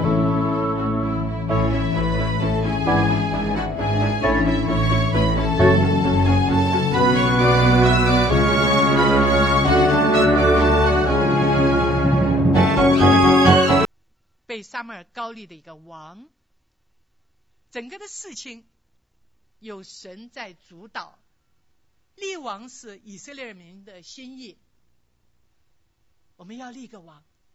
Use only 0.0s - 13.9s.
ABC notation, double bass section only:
X:1
M:3/4
L:1/16
Q:1/4=131
K:A
V:1 name="Double bass section" clef=bass
A,,,8- A,,,2 z2 | A,,,4 A,,,4 A,,,4 | G,,,4 G,,,4 G,,,4 | A,,,4 A,,,4 A,,,4 |
F,,,4 F,,,4 F,,,4 | [K:F#m] B,,,12 | C,,12 | D,,12 |
C,,8- C,,2 z2 | F,,, z F,,, z F,,, z F,,, z F,,, z F,,, z |]